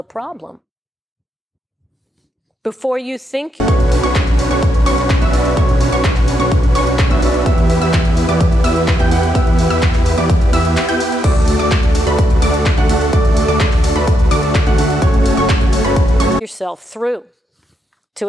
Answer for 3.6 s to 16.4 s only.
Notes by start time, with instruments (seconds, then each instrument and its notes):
Already playing: grand piano C#4 F#4
3.67 analog synth bass B1, grand piano D3 B3 F#4 C#5, supersaw synth C#4 D4 F#4 B4 C#5, synth pluck C#6, kick, closed hi-hat
3.80 closed hi-hat
3.92 open hi-hat
4.03 analog synth bass B1, supersaw synth C#4 D4 F#4 B4 C#5, synth pluck C#6, closed hi-hat
4.15 kick, clap, closed hi-hat
4.27 closed hi-hat
4.39 open hi-hat
4.50 analog synth bass B1, grand piano D3 B3 F#4 C#5, supersaw synth C#4 D4 F#4 B4 C#5, synth pluck C#6, closed hi-hat
4.63 kick, closed hi-hat
4.74 closed hi-hat
4.86 analog synth bass B1, supersaw synth C#4 D4 F#4 B4 C#5, synth pluck C#6, open hi-hat
4.98 closed hi-hat
5.10 kick, clap, open hi-hat
5.21 analog synth bass B1, grand piano B3 D4 F#4 E5, supersaw synth C#4 D4 F#4 B4 E5, synth pluck E6, closed hi-hat
5.33 grand piano B3 D4 F#4 D5, open hi-hat
5.45 closed hi-hat
5.56 grand piano D3 B3 F#4 C#5, supersaw synth C#4 D4 F#4 B4 C#5, synth pluck C#6, kick, closed hi-hat
5.69 closed hi-hat
5.81 open hi-hat
5.92 analog synth bass B1, supersaw synth C#4 D4 F#4 B4 C#5, synth pluck C#6, closed hi-hat
6.04 kick, clap, closed hi-hat
6.16 clap, open hi-hat
6.28 open hi-hat
6.39 analog synth bass B1, grand piano D3 B3 F#4 C#5, supersaw synth C#4 D4 F#4 B4 C#5, synth pluck C#6, closed hi-hat
6.52 kick, closed hi-hat
6.63 closed hi-hat
6.75 analog synth bass B1, supersaw synth C#4 D4 F#4 B4 C#5, synth pluck C#6, open hi-hat
6.87 closed hi-hat
6.99 kick, clap, closed hi-hat
7.10 analog synth bass B1, grand piano B3 D4 F#4 E5, supersaw synth C#4 D4 F#4 B4 E5, synth pluck E6, closed hi-hat
7.22 grand piano B3 D4 F#4 D5, open hi-hat
7.34 closed hi-hat
7.45 analog synth bass E2, grand piano B3 E4 G4 E5, supersaw synth B3 E4 G4 B4, synth pluck E6, kick, closed hi-hat
7.58 closed hi-hat
7.70 open hi-hat
7.81 analog synth bass E2, supersaw synth B3 E4 G4 B4 E5, synth pluck E6, closed hi-hat
7.93 kick, clap, closed hi-hat
8.05 closed hi-hat
8.17 open hi-hat
8.27 analog synth bass E2, grand piano B3 E4 G4 E5, supersaw synth B3 E4 G4 B4 D5, synth pluck D6, closed hi-hat
8.41 kick, closed hi-hat
8.52 closed hi-hat
8.64 analog synth bass E2, supersaw synth B3 E4 G4 B4 E5, synth pluck E6, open hi-hat
8.76 closed hi-hat
8.88 kick, clap, open hi-hat
8.99 analog synth bass E2, grand piano B3 E4 G4 G5, supersaw synth B3 E4 G4 B4 G5, synth pluck G6, closed hi-hat
9.11 grand piano B3 E4 G4 F#5, open hi-hat
9.23 closed hi-hat
9.34 analog synth bass E2, grand piano B3 E4 G4 E5, supersaw synth B3 E4 G4 B4 E5, synth pluck E6, kick, closed hi-hat
9.47 closed hi-hat
9.59 open hi-hat
9.70 analog synth bass E2, supersaw synth B3 E4 G4 B4 E5, synth pluck E6, closed hi-hat
9.82 kick, clap, closed hi-hat
9.94 clap, open hi-hat
10.06 open hi-hat
10.17 analog synth bass E2, grand piano B3 E4 G4 E5, supersaw synth B3 E4 G4 B4 D5, synth pluck D6, closed hi-hat
10.30 kick, closed hi-hat
10.41 closed hi-hat
10.52 analog synth bass E2, grand piano B3 E4 G4 G5, supersaw synth B3 E4 G4 B4 E5, synth pluck E6, open hi-hat
10.65 closed hi-hat
10.77 clap, closed hi-hat
10.89 supersaw synth B3 E4 G4 B4 G5, synth pluck G6, closed hi-hat
11.00 open hi-hat
11.12 closed hi-hat
11.23 analog synth bass D2, grand piano A3 D4 F#4 D5, supersaw synth A3 D4 F#4 A4 D5, synth pluck D6, kick, closed hi-hat, crash
11.36 closed hi-hat
11.48 open hi-hat, ride
11.59 analog synth bass D2, supersaw synth A3 D4 F#4 A4 D5, synth pluck D6, closed hi-hat
11.71 kick, clap, closed hi-hat
11.83 closed hi-hat
11.95 open hi-hat, ride
12.06 analog synth bass D2, grand piano A3 D4 F#4 D5, supersaw synth A3 D4 F#4 A4 B4, synth pluck B5, closed hi-hat
12.19 kick, closed hi-hat
12.30 closed hi-hat
12.42 analog synth bass D2, supersaw synth A3 D4 F#4 A4 D5, synth pluck D6, open hi-hat, ride
12.54 closed hi-hat
12.66 kick, clap, open hi-hat
12.77 analog synth bass D2, grand piano A3 D4 F#4 F#5, supersaw synth A3 D4 F#4 A4 F#5, synth pluck F#6, closed hi-hat
12.89 grand piano A3 D4 F#4 E5, open hi-hat, ride
13.01 closed hi-hat
13.12 analog synth bass D2, grand piano A3 D4 F#4 D5, supersaw synth A3 D4 D5, synth pluck D6, kick, closed hi-hat
13.25 closed hi-hat
13.37 open hi-hat, ride
13.48 analog synth bass D2, supersaw synth A3 D4 F#4 A4 D5, synth pluck D6, closed hi-hat
13.60 kick, clap, closed hi-hat
13.72 clap, open hi-hat
13.84 open hi-hat, ride
13.94 analog synth bass D2, grand piano A3 D4 F#4 D5, supersaw synth A3 D4 F#4 A4 B4, synth pluck B5, closed hi-hat
14.07 kick, closed hi-hat
14.19 closed hi-hat
14.31 analog synth bass D2, supersaw synth A3 D4 F#4 A4 D5, synth pluck D6, open hi-hat, ride
14.43 closed hi-hat
14.55 kick, clap, closed hi-hat
14.66 analog synth bass D2, grand piano A3 D4 F#4 F#5, supersaw synth A3 D4 F#4 A4 F#5, synth pluck F#6, closed hi-hat
14.78 grand piano A3 D4 F#4 E5, open hi-hat, ride
14.90 closed hi-hat
15.01 analog synth bass F#1, grand piano A3 C#4 F#4 C#5, supersaw synth A3 C#4 F#4 A4 C#5, synth pluck C#6, kick, closed hi-hat
15.14 closed hi-hat
15.26 open hi-hat, ride
15.37 analog synth bass F#1, supersaw synth A3 C#4 F#4 A4 C#5, synth pluck C#6, closed hi-hat
15.49 kick, clap, closed hi-hat
15.61 closed hi-hat
15.73 open hi-hat, ride
15.83 analog synth bass F#1, grand piano A3 C#4 F#4 C#5, supersaw synth A3 C#4 F#4 A4 B4, synth pluck B5, closed hi-hat
15.96 kick, closed hi-hat
16.08 closed hi-hat
16.20 analog synth bass F#1, supersaw synth A3 C#4 F#4 A4 C#5, synth pluck C#6, open hi-hat, ride
16.32 closed hi-hat